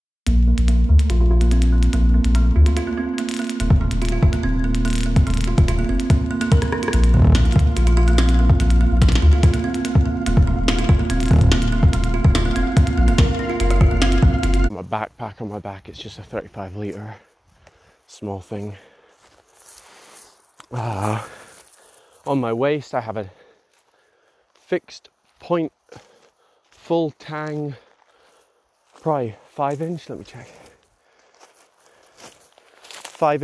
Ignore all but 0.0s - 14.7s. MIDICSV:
0, 0, Header, 1, 5, 480
1, 0, Start_track
1, 0, Tempo, 416667
1, 306, Time_signature, 4, 2, 24, 8
1, 16931, End_track
2, 0, Start_track
2, 0, Title_t, "Synth texture"
2, 0, Program_c, 0, 99
2, 7986, Note_on_c, 0, 77, 82
2, 7988, Note_on_c, 0, 65, 83
2, 16931, Note_off_c, 0, 65, 0
2, 16931, Note_off_c, 0, 77, 0
2, 16931, End_track
3, 0, Start_track
3, 0, Title_t, "Kalimba"
3, 0, Program_c, 1, 108
3, 306, Note_on_c, 1, 58, 82
3, 409, Note_off_c, 1, 58, 0
3, 548, Note_on_c, 1, 58, 72
3, 650, Note_off_c, 1, 58, 0
3, 786, Note_on_c, 1, 58, 78
3, 889, Note_off_c, 1, 58, 0
3, 1026, Note_on_c, 1, 57, 69
3, 1140, Note_off_c, 1, 57, 0
3, 1267, Note_on_c, 1, 65, 78
3, 1328, Note_off_c, 1, 65, 0
3, 1388, Note_on_c, 1, 65, 77
3, 1490, Note_off_c, 1, 65, 0
3, 1506, Note_on_c, 1, 65, 97
3, 1610, Note_off_c, 1, 65, 0
3, 1628, Note_on_c, 1, 58, 72
3, 1742, Note_off_c, 1, 58, 0
3, 1748, Note_on_c, 1, 60, 81
3, 1809, Note_off_c, 1, 60, 0
3, 1987, Note_on_c, 1, 58, 72
3, 2090, Note_off_c, 1, 58, 0
3, 2228, Note_on_c, 1, 58, 82
3, 2330, Note_off_c, 1, 58, 0
3, 2467, Note_on_c, 1, 58, 73
3, 2570, Note_off_c, 1, 58, 0
3, 2708, Note_on_c, 1, 57, 81
3, 2821, Note_off_c, 1, 57, 0
3, 2947, Note_on_c, 1, 65, 71
3, 3009, Note_off_c, 1, 65, 0
3, 3067, Note_on_c, 1, 65, 72
3, 3170, Note_off_c, 1, 65, 0
3, 3188, Note_on_c, 1, 65, 96
3, 3290, Note_off_c, 1, 65, 0
3, 3307, Note_on_c, 1, 58, 75
3, 3421, Note_off_c, 1, 58, 0
3, 3428, Note_on_c, 1, 60, 72
3, 3489, Note_off_c, 1, 60, 0
3, 3669, Note_on_c, 1, 58, 79
3, 3771, Note_off_c, 1, 58, 0
3, 3907, Note_on_c, 1, 58, 74
3, 4010, Note_off_c, 1, 58, 0
3, 4149, Note_on_c, 1, 58, 82
3, 4251, Note_off_c, 1, 58, 0
3, 4388, Note_on_c, 1, 57, 73
3, 4501, Note_off_c, 1, 57, 0
3, 4628, Note_on_c, 1, 65, 82
3, 4689, Note_off_c, 1, 65, 0
3, 4749, Note_on_c, 1, 65, 81
3, 4851, Note_off_c, 1, 65, 0
3, 4869, Note_on_c, 1, 65, 95
3, 4971, Note_off_c, 1, 65, 0
3, 4986, Note_on_c, 1, 58, 76
3, 5100, Note_off_c, 1, 58, 0
3, 5108, Note_on_c, 1, 60, 82
3, 5169, Note_off_c, 1, 60, 0
3, 5346, Note_on_c, 1, 58, 73
3, 5449, Note_off_c, 1, 58, 0
3, 5587, Note_on_c, 1, 58, 81
3, 5690, Note_off_c, 1, 58, 0
3, 5827, Note_on_c, 1, 58, 74
3, 5930, Note_off_c, 1, 58, 0
3, 6069, Note_on_c, 1, 57, 87
3, 6182, Note_off_c, 1, 57, 0
3, 6308, Note_on_c, 1, 65, 74
3, 6369, Note_off_c, 1, 65, 0
3, 6426, Note_on_c, 1, 65, 74
3, 6529, Note_off_c, 1, 65, 0
3, 6546, Note_on_c, 1, 65, 101
3, 6650, Note_off_c, 1, 65, 0
3, 6667, Note_on_c, 1, 58, 81
3, 6781, Note_off_c, 1, 58, 0
3, 6787, Note_on_c, 1, 60, 73
3, 6849, Note_off_c, 1, 60, 0
3, 7027, Note_on_c, 1, 58, 77
3, 7130, Note_off_c, 1, 58, 0
3, 7265, Note_on_c, 1, 58, 77
3, 7369, Note_off_c, 1, 58, 0
3, 7385, Note_on_c, 1, 58, 100
3, 7500, Note_off_c, 1, 58, 0
3, 7507, Note_on_c, 1, 70, 97
3, 7610, Note_off_c, 1, 70, 0
3, 7746, Note_on_c, 1, 62, 73
3, 7808, Note_off_c, 1, 62, 0
3, 7866, Note_on_c, 1, 65, 75
3, 7969, Note_off_c, 1, 65, 0
3, 7985, Note_on_c, 1, 58, 83
3, 8089, Note_off_c, 1, 58, 0
3, 8224, Note_on_c, 1, 58, 75
3, 8328, Note_off_c, 1, 58, 0
3, 8465, Note_on_c, 1, 58, 82
3, 8569, Note_off_c, 1, 58, 0
3, 8705, Note_on_c, 1, 57, 68
3, 8820, Note_off_c, 1, 57, 0
3, 8944, Note_on_c, 1, 65, 79
3, 9007, Note_off_c, 1, 65, 0
3, 9065, Note_on_c, 1, 65, 79
3, 9169, Note_off_c, 1, 65, 0
3, 9182, Note_on_c, 1, 65, 102
3, 9288, Note_off_c, 1, 65, 0
3, 9304, Note_on_c, 1, 58, 77
3, 9419, Note_off_c, 1, 58, 0
3, 9425, Note_on_c, 1, 60, 77
3, 9488, Note_off_c, 1, 60, 0
3, 9665, Note_on_c, 1, 58, 72
3, 9769, Note_off_c, 1, 58, 0
3, 9906, Note_on_c, 1, 58, 85
3, 10009, Note_off_c, 1, 58, 0
3, 10147, Note_on_c, 1, 58, 74
3, 10250, Note_off_c, 1, 58, 0
3, 10386, Note_on_c, 1, 57, 83
3, 10500, Note_off_c, 1, 57, 0
3, 10625, Note_on_c, 1, 65, 71
3, 10688, Note_off_c, 1, 65, 0
3, 10746, Note_on_c, 1, 65, 72
3, 10849, Note_off_c, 1, 65, 0
3, 10867, Note_on_c, 1, 65, 97
3, 10970, Note_off_c, 1, 65, 0
3, 10985, Note_on_c, 1, 58, 77
3, 11100, Note_off_c, 1, 58, 0
3, 11106, Note_on_c, 1, 60, 74
3, 11168, Note_off_c, 1, 60, 0
3, 11344, Note_on_c, 1, 58, 80
3, 11448, Note_off_c, 1, 58, 0
3, 11584, Note_on_c, 1, 58, 73
3, 11688, Note_off_c, 1, 58, 0
3, 11824, Note_on_c, 1, 58, 83
3, 11928, Note_off_c, 1, 58, 0
3, 12066, Note_on_c, 1, 57, 71
3, 12180, Note_off_c, 1, 57, 0
3, 12305, Note_on_c, 1, 65, 87
3, 12367, Note_off_c, 1, 65, 0
3, 12425, Note_on_c, 1, 65, 77
3, 12529, Note_off_c, 1, 65, 0
3, 12545, Note_on_c, 1, 65, 96
3, 12649, Note_off_c, 1, 65, 0
3, 12665, Note_on_c, 1, 58, 72
3, 12780, Note_off_c, 1, 58, 0
3, 12786, Note_on_c, 1, 60, 80
3, 12848, Note_off_c, 1, 60, 0
3, 13027, Note_on_c, 1, 58, 72
3, 13130, Note_off_c, 1, 58, 0
3, 13267, Note_on_c, 1, 58, 83
3, 13370, Note_off_c, 1, 58, 0
3, 13506, Note_on_c, 1, 58, 75
3, 13609, Note_off_c, 1, 58, 0
3, 13745, Note_on_c, 1, 57, 84
3, 13860, Note_off_c, 1, 57, 0
3, 13985, Note_on_c, 1, 65, 75
3, 14048, Note_off_c, 1, 65, 0
3, 14106, Note_on_c, 1, 65, 75
3, 14209, Note_off_c, 1, 65, 0
3, 14226, Note_on_c, 1, 65, 99
3, 14329, Note_off_c, 1, 65, 0
3, 14346, Note_on_c, 1, 58, 78
3, 14460, Note_off_c, 1, 58, 0
3, 14466, Note_on_c, 1, 60, 68
3, 14528, Note_off_c, 1, 60, 0
3, 14707, Note_on_c, 1, 58, 80
3, 14810, Note_off_c, 1, 58, 0
3, 14948, Note_on_c, 1, 58, 73
3, 15050, Note_off_c, 1, 58, 0
3, 15067, Note_on_c, 1, 58, 97
3, 15181, Note_off_c, 1, 58, 0
3, 15186, Note_on_c, 1, 70, 94
3, 15289, Note_off_c, 1, 70, 0
3, 15426, Note_on_c, 1, 62, 73
3, 15488, Note_off_c, 1, 62, 0
3, 15546, Note_on_c, 1, 65, 71
3, 15650, Note_off_c, 1, 65, 0
3, 15668, Note_on_c, 1, 65, 86
3, 15729, Note_off_c, 1, 65, 0
3, 15787, Note_on_c, 1, 65, 76
3, 15890, Note_off_c, 1, 65, 0
3, 15908, Note_on_c, 1, 65, 97
3, 16010, Note_off_c, 1, 65, 0
3, 16026, Note_on_c, 1, 58, 76
3, 16141, Note_off_c, 1, 58, 0
3, 16146, Note_on_c, 1, 60, 84
3, 16208, Note_off_c, 1, 60, 0
3, 16387, Note_on_c, 1, 58, 73
3, 16490, Note_off_c, 1, 58, 0
3, 16626, Note_on_c, 1, 65, 79
3, 16688, Note_off_c, 1, 65, 0
3, 16867, Note_on_c, 1, 58, 74
3, 16931, Note_off_c, 1, 58, 0
3, 16931, End_track
4, 0, Start_track
4, 0, Title_t, "Sub bass"
4, 0, Program_c, 2, 38
4, 308, Note_on_c, 2, 34, 100
4, 610, Note_off_c, 2, 34, 0
4, 666, Note_on_c, 2, 34, 79
4, 969, Note_off_c, 2, 34, 0
4, 1027, Note_on_c, 2, 38, 86
4, 1111, Note_off_c, 2, 38, 0
4, 1266, Note_on_c, 2, 34, 92
4, 2169, Note_off_c, 2, 34, 0
4, 2227, Note_on_c, 2, 34, 98
4, 2529, Note_off_c, 2, 34, 0
4, 2586, Note_on_c, 2, 34, 77
4, 2889, Note_off_c, 2, 34, 0
4, 2947, Note_on_c, 2, 38, 82
4, 3031, Note_off_c, 2, 38, 0
4, 4147, Note_on_c, 2, 27, 101
4, 4450, Note_off_c, 2, 27, 0
4, 4506, Note_on_c, 2, 27, 82
4, 4809, Note_off_c, 2, 27, 0
4, 4868, Note_on_c, 2, 29, 82
4, 4952, Note_off_c, 2, 29, 0
4, 5107, Note_on_c, 2, 27, 86
4, 6010, Note_off_c, 2, 27, 0
4, 6067, Note_on_c, 2, 27, 96
4, 6370, Note_off_c, 2, 27, 0
4, 6427, Note_on_c, 2, 27, 81
4, 6730, Note_off_c, 2, 27, 0
4, 6786, Note_on_c, 2, 29, 86
4, 6871, Note_off_c, 2, 29, 0
4, 7988, Note_on_c, 2, 34, 101
4, 8290, Note_off_c, 2, 34, 0
4, 8347, Note_on_c, 2, 34, 79
4, 8649, Note_off_c, 2, 34, 0
4, 8706, Note_on_c, 2, 38, 84
4, 8791, Note_off_c, 2, 38, 0
4, 8946, Note_on_c, 2, 34, 92
4, 9849, Note_off_c, 2, 34, 0
4, 9907, Note_on_c, 2, 34, 96
4, 10210, Note_off_c, 2, 34, 0
4, 10267, Note_on_c, 2, 34, 82
4, 10570, Note_off_c, 2, 34, 0
4, 10626, Note_on_c, 2, 38, 86
4, 10711, Note_off_c, 2, 38, 0
4, 11826, Note_on_c, 2, 27, 103
4, 12129, Note_off_c, 2, 27, 0
4, 12186, Note_on_c, 2, 27, 78
4, 12489, Note_off_c, 2, 27, 0
4, 12547, Note_on_c, 2, 29, 85
4, 12631, Note_off_c, 2, 29, 0
4, 12787, Note_on_c, 2, 27, 94
4, 13690, Note_off_c, 2, 27, 0
4, 13748, Note_on_c, 2, 27, 102
4, 14050, Note_off_c, 2, 27, 0
4, 14108, Note_on_c, 2, 27, 80
4, 14410, Note_off_c, 2, 27, 0
4, 14468, Note_on_c, 2, 29, 85
4, 14551, Note_off_c, 2, 29, 0
4, 14946, Note_on_c, 2, 34, 101
4, 15069, Note_on_c, 2, 29, 80
4, 15086, Note_off_c, 2, 34, 0
4, 15152, Note_off_c, 2, 29, 0
4, 15188, Note_on_c, 2, 34, 104
4, 15272, Note_off_c, 2, 34, 0
4, 15668, Note_on_c, 2, 30, 105
4, 15970, Note_off_c, 2, 30, 0
4, 16027, Note_on_c, 2, 30, 79
4, 16329, Note_off_c, 2, 30, 0
4, 16388, Note_on_c, 2, 34, 87
4, 16471, Note_off_c, 2, 34, 0
4, 16628, Note_on_c, 2, 30, 92
4, 16931, Note_off_c, 2, 30, 0
4, 16931, End_track
5, 0, Start_track
5, 0, Title_t, "Drums"
5, 306, Note_on_c, 9, 42, 64
5, 421, Note_off_c, 9, 42, 0
5, 666, Note_on_c, 9, 42, 51
5, 781, Note_off_c, 9, 42, 0
5, 786, Note_on_c, 9, 42, 65
5, 901, Note_off_c, 9, 42, 0
5, 1145, Note_on_c, 9, 42, 51
5, 1260, Note_off_c, 9, 42, 0
5, 1265, Note_on_c, 9, 42, 64
5, 1380, Note_off_c, 9, 42, 0
5, 1625, Note_on_c, 9, 42, 49
5, 1740, Note_off_c, 9, 42, 0
5, 1744, Note_on_c, 9, 42, 65
5, 1859, Note_off_c, 9, 42, 0
5, 1866, Note_on_c, 9, 42, 64
5, 1981, Note_off_c, 9, 42, 0
5, 2104, Note_on_c, 9, 42, 51
5, 2219, Note_off_c, 9, 42, 0
5, 2225, Note_on_c, 9, 42, 65
5, 2340, Note_off_c, 9, 42, 0
5, 2586, Note_on_c, 9, 42, 51
5, 2701, Note_off_c, 9, 42, 0
5, 2706, Note_on_c, 9, 42, 70
5, 2821, Note_off_c, 9, 42, 0
5, 3067, Note_on_c, 9, 42, 54
5, 3182, Note_off_c, 9, 42, 0
5, 3187, Note_on_c, 9, 42, 64
5, 3302, Note_off_c, 9, 42, 0
5, 3666, Note_on_c, 9, 42, 65
5, 3782, Note_off_c, 9, 42, 0
5, 3787, Note_on_c, 9, 42, 61
5, 3816, Note_off_c, 9, 42, 0
5, 3816, Note_on_c, 9, 42, 50
5, 3847, Note_off_c, 9, 42, 0
5, 3847, Note_on_c, 9, 42, 42
5, 3877, Note_off_c, 9, 42, 0
5, 3877, Note_on_c, 9, 42, 34
5, 3906, Note_off_c, 9, 42, 0
5, 3906, Note_on_c, 9, 42, 26
5, 3937, Note_off_c, 9, 42, 0
5, 3937, Note_on_c, 9, 42, 22
5, 3967, Note_off_c, 9, 42, 0
5, 3967, Note_on_c, 9, 42, 18
5, 3996, Note_off_c, 9, 42, 0
5, 3996, Note_on_c, 9, 42, 14
5, 4026, Note_off_c, 9, 42, 0
5, 4026, Note_on_c, 9, 42, 54
5, 4142, Note_off_c, 9, 42, 0
5, 4147, Note_on_c, 9, 42, 65
5, 4262, Note_off_c, 9, 42, 0
5, 4267, Note_on_c, 9, 36, 127
5, 4382, Note_off_c, 9, 36, 0
5, 4506, Note_on_c, 9, 42, 54
5, 4622, Note_off_c, 9, 42, 0
5, 4627, Note_on_c, 9, 42, 31
5, 4666, Note_off_c, 9, 42, 0
5, 4666, Note_on_c, 9, 42, 43
5, 4707, Note_off_c, 9, 42, 0
5, 4707, Note_on_c, 9, 42, 51
5, 4822, Note_off_c, 9, 42, 0
5, 4868, Note_on_c, 9, 36, 107
5, 4983, Note_off_c, 9, 36, 0
5, 4988, Note_on_c, 9, 42, 55
5, 5103, Note_off_c, 9, 42, 0
5, 5468, Note_on_c, 9, 42, 50
5, 5583, Note_off_c, 9, 42, 0
5, 5587, Note_on_c, 9, 42, 31
5, 5619, Note_off_c, 9, 42, 0
5, 5619, Note_on_c, 9, 42, 32
5, 5648, Note_off_c, 9, 42, 0
5, 5648, Note_on_c, 9, 42, 38
5, 5679, Note_off_c, 9, 42, 0
5, 5679, Note_on_c, 9, 42, 40
5, 5708, Note_off_c, 9, 42, 0
5, 5708, Note_on_c, 9, 42, 62
5, 5737, Note_off_c, 9, 42, 0
5, 5737, Note_on_c, 9, 42, 51
5, 5767, Note_off_c, 9, 42, 0
5, 5767, Note_on_c, 9, 42, 54
5, 5798, Note_off_c, 9, 42, 0
5, 5798, Note_on_c, 9, 42, 58
5, 5913, Note_off_c, 9, 42, 0
5, 5948, Note_on_c, 9, 36, 111
5, 5948, Note_on_c, 9, 42, 52
5, 6063, Note_off_c, 9, 36, 0
5, 6063, Note_off_c, 9, 42, 0
5, 6069, Note_on_c, 9, 42, 28
5, 6108, Note_off_c, 9, 42, 0
5, 6108, Note_on_c, 9, 42, 33
5, 6148, Note_off_c, 9, 42, 0
5, 6148, Note_on_c, 9, 42, 41
5, 6190, Note_off_c, 9, 42, 0
5, 6190, Note_on_c, 9, 42, 43
5, 6229, Note_off_c, 9, 42, 0
5, 6229, Note_on_c, 9, 42, 49
5, 6269, Note_off_c, 9, 42, 0
5, 6269, Note_on_c, 9, 42, 56
5, 6384, Note_off_c, 9, 42, 0
5, 6427, Note_on_c, 9, 36, 121
5, 6429, Note_on_c, 9, 42, 51
5, 6542, Note_off_c, 9, 36, 0
5, 6544, Note_off_c, 9, 42, 0
5, 6548, Note_on_c, 9, 42, 67
5, 6663, Note_off_c, 9, 42, 0
5, 6908, Note_on_c, 9, 42, 52
5, 7024, Note_off_c, 9, 42, 0
5, 7027, Note_on_c, 9, 36, 105
5, 7028, Note_on_c, 9, 42, 65
5, 7143, Note_off_c, 9, 36, 0
5, 7143, Note_off_c, 9, 42, 0
5, 7387, Note_on_c, 9, 42, 47
5, 7503, Note_off_c, 9, 42, 0
5, 7507, Note_on_c, 9, 36, 121
5, 7507, Note_on_c, 9, 42, 64
5, 7622, Note_off_c, 9, 36, 0
5, 7623, Note_off_c, 9, 42, 0
5, 7626, Note_on_c, 9, 37, 55
5, 7626, Note_on_c, 9, 42, 60
5, 7742, Note_off_c, 9, 37, 0
5, 7742, Note_off_c, 9, 42, 0
5, 7747, Note_on_c, 9, 37, 78
5, 7862, Note_off_c, 9, 37, 0
5, 7867, Note_on_c, 9, 42, 51
5, 7926, Note_on_c, 9, 37, 80
5, 7982, Note_off_c, 9, 42, 0
5, 7985, Note_on_c, 9, 42, 81
5, 8041, Note_off_c, 9, 37, 0
5, 8100, Note_off_c, 9, 42, 0
5, 8105, Note_on_c, 9, 42, 53
5, 8221, Note_off_c, 9, 42, 0
5, 8227, Note_on_c, 9, 36, 46
5, 8257, Note_off_c, 9, 36, 0
5, 8257, Note_on_c, 9, 36, 53
5, 8287, Note_off_c, 9, 36, 0
5, 8287, Note_on_c, 9, 36, 59
5, 8317, Note_off_c, 9, 36, 0
5, 8317, Note_on_c, 9, 36, 66
5, 8347, Note_off_c, 9, 36, 0
5, 8347, Note_on_c, 9, 36, 72
5, 8377, Note_off_c, 9, 36, 0
5, 8377, Note_on_c, 9, 36, 77
5, 8407, Note_off_c, 9, 36, 0
5, 8407, Note_on_c, 9, 36, 83
5, 8436, Note_off_c, 9, 36, 0
5, 8436, Note_on_c, 9, 36, 91
5, 8466, Note_on_c, 9, 38, 122
5, 8466, Note_on_c, 9, 42, 85
5, 8552, Note_off_c, 9, 36, 0
5, 8581, Note_off_c, 9, 38, 0
5, 8581, Note_off_c, 9, 42, 0
5, 8586, Note_on_c, 9, 42, 23
5, 8667, Note_off_c, 9, 42, 0
5, 8667, Note_on_c, 9, 42, 34
5, 8706, Note_on_c, 9, 36, 120
5, 8747, Note_off_c, 9, 42, 0
5, 8747, Note_on_c, 9, 42, 41
5, 8822, Note_off_c, 9, 36, 0
5, 8862, Note_off_c, 9, 42, 0
5, 8947, Note_on_c, 9, 42, 78
5, 9062, Note_off_c, 9, 42, 0
5, 9067, Note_on_c, 9, 42, 54
5, 9182, Note_off_c, 9, 42, 0
5, 9306, Note_on_c, 9, 42, 36
5, 9422, Note_off_c, 9, 42, 0
5, 9427, Note_on_c, 9, 38, 115
5, 9427, Note_on_c, 9, 42, 80
5, 9542, Note_off_c, 9, 38, 0
5, 9542, Note_off_c, 9, 42, 0
5, 9548, Note_on_c, 9, 42, 56
5, 9663, Note_off_c, 9, 42, 0
5, 9787, Note_on_c, 9, 36, 114
5, 9902, Note_off_c, 9, 36, 0
5, 9907, Note_on_c, 9, 42, 84
5, 10023, Note_off_c, 9, 42, 0
5, 10027, Note_on_c, 9, 42, 54
5, 10142, Note_off_c, 9, 42, 0
5, 10387, Note_on_c, 9, 36, 110
5, 10387, Note_on_c, 9, 38, 56
5, 10387, Note_on_c, 9, 42, 85
5, 10467, Note_off_c, 9, 38, 0
5, 10467, Note_on_c, 9, 38, 79
5, 10502, Note_off_c, 9, 36, 0
5, 10502, Note_off_c, 9, 42, 0
5, 10506, Note_on_c, 9, 42, 53
5, 10546, Note_off_c, 9, 38, 0
5, 10546, Note_on_c, 9, 38, 96
5, 10621, Note_off_c, 9, 42, 0
5, 10661, Note_off_c, 9, 38, 0
5, 10866, Note_on_c, 9, 42, 82
5, 10867, Note_on_c, 9, 36, 124
5, 10981, Note_off_c, 9, 42, 0
5, 10982, Note_off_c, 9, 36, 0
5, 10986, Note_on_c, 9, 42, 52
5, 11101, Note_off_c, 9, 42, 0
5, 11226, Note_on_c, 9, 42, 35
5, 11341, Note_off_c, 9, 42, 0
5, 11346, Note_on_c, 9, 42, 79
5, 11461, Note_off_c, 9, 42, 0
5, 11466, Note_on_c, 9, 36, 106
5, 11582, Note_off_c, 9, 36, 0
5, 11824, Note_on_c, 9, 42, 79
5, 11940, Note_off_c, 9, 42, 0
5, 11946, Note_on_c, 9, 36, 122
5, 12062, Note_off_c, 9, 36, 0
5, 12305, Note_on_c, 9, 38, 127
5, 12305, Note_on_c, 9, 42, 85
5, 12420, Note_off_c, 9, 38, 0
5, 12420, Note_off_c, 9, 42, 0
5, 12425, Note_on_c, 9, 42, 54
5, 12541, Note_off_c, 9, 42, 0
5, 12546, Note_on_c, 9, 36, 116
5, 12662, Note_off_c, 9, 36, 0
5, 12786, Note_on_c, 9, 42, 79
5, 12901, Note_off_c, 9, 42, 0
5, 12907, Note_on_c, 9, 42, 49
5, 12936, Note_off_c, 9, 42, 0
5, 12936, Note_on_c, 9, 42, 44
5, 12967, Note_off_c, 9, 42, 0
5, 12967, Note_on_c, 9, 42, 33
5, 12997, Note_off_c, 9, 42, 0
5, 12997, Note_on_c, 9, 42, 27
5, 13027, Note_on_c, 9, 36, 117
5, 13057, Note_off_c, 9, 36, 0
5, 13057, Note_off_c, 9, 42, 0
5, 13057, Note_on_c, 9, 36, 93
5, 13057, Note_on_c, 9, 42, 19
5, 13087, Note_off_c, 9, 36, 0
5, 13087, Note_off_c, 9, 42, 0
5, 13087, Note_on_c, 9, 36, 74
5, 13087, Note_on_c, 9, 42, 16
5, 13116, Note_off_c, 9, 36, 0
5, 13116, Note_on_c, 9, 36, 67
5, 13117, Note_off_c, 9, 42, 0
5, 13117, Note_on_c, 9, 42, 13
5, 13147, Note_off_c, 9, 36, 0
5, 13147, Note_off_c, 9, 42, 0
5, 13147, Note_on_c, 9, 36, 57
5, 13147, Note_on_c, 9, 42, 37
5, 13176, Note_off_c, 9, 36, 0
5, 13176, Note_on_c, 9, 36, 45
5, 13207, Note_off_c, 9, 36, 0
5, 13207, Note_on_c, 9, 36, 38
5, 13237, Note_off_c, 9, 36, 0
5, 13237, Note_on_c, 9, 36, 30
5, 13262, Note_off_c, 9, 42, 0
5, 13266, Note_on_c, 9, 38, 123
5, 13266, Note_on_c, 9, 42, 76
5, 13352, Note_off_c, 9, 36, 0
5, 13382, Note_off_c, 9, 38, 0
5, 13382, Note_off_c, 9, 42, 0
5, 13386, Note_on_c, 9, 42, 54
5, 13502, Note_off_c, 9, 42, 0
5, 13627, Note_on_c, 9, 36, 114
5, 13742, Note_off_c, 9, 36, 0
5, 13747, Note_on_c, 9, 42, 77
5, 13862, Note_off_c, 9, 42, 0
5, 13867, Note_on_c, 9, 42, 52
5, 13982, Note_off_c, 9, 42, 0
5, 14107, Note_on_c, 9, 36, 119
5, 14223, Note_off_c, 9, 36, 0
5, 14227, Note_on_c, 9, 38, 127
5, 14227, Note_on_c, 9, 42, 80
5, 14342, Note_off_c, 9, 38, 0
5, 14342, Note_off_c, 9, 42, 0
5, 14468, Note_on_c, 9, 42, 49
5, 14583, Note_off_c, 9, 42, 0
5, 14708, Note_on_c, 9, 36, 110
5, 14708, Note_on_c, 9, 42, 79
5, 14823, Note_off_c, 9, 36, 0
5, 14823, Note_off_c, 9, 42, 0
5, 14827, Note_on_c, 9, 42, 49
5, 14943, Note_off_c, 9, 42, 0
5, 15068, Note_on_c, 9, 42, 34
5, 15184, Note_off_c, 9, 42, 0
5, 15188, Note_on_c, 9, 36, 122
5, 15189, Note_on_c, 9, 38, 118
5, 15189, Note_on_c, 9, 42, 74
5, 15303, Note_off_c, 9, 36, 0
5, 15304, Note_off_c, 9, 38, 0
5, 15304, Note_off_c, 9, 42, 0
5, 15668, Note_on_c, 9, 42, 76
5, 15783, Note_off_c, 9, 42, 0
5, 15789, Note_on_c, 9, 37, 49
5, 15789, Note_on_c, 9, 42, 49
5, 15904, Note_off_c, 9, 37, 0
5, 15904, Note_off_c, 9, 42, 0
5, 15908, Note_on_c, 9, 36, 105
5, 15908, Note_on_c, 9, 37, 52
5, 16023, Note_off_c, 9, 36, 0
5, 16023, Note_off_c, 9, 37, 0
5, 16148, Note_on_c, 9, 38, 121
5, 16148, Note_on_c, 9, 42, 81
5, 16263, Note_off_c, 9, 38, 0
5, 16263, Note_off_c, 9, 42, 0
5, 16268, Note_on_c, 9, 42, 48
5, 16383, Note_off_c, 9, 42, 0
5, 16388, Note_on_c, 9, 36, 117
5, 16503, Note_off_c, 9, 36, 0
5, 16629, Note_on_c, 9, 42, 74
5, 16744, Note_off_c, 9, 42, 0
5, 16747, Note_on_c, 9, 42, 50
5, 16863, Note_off_c, 9, 42, 0
5, 16931, End_track
0, 0, End_of_file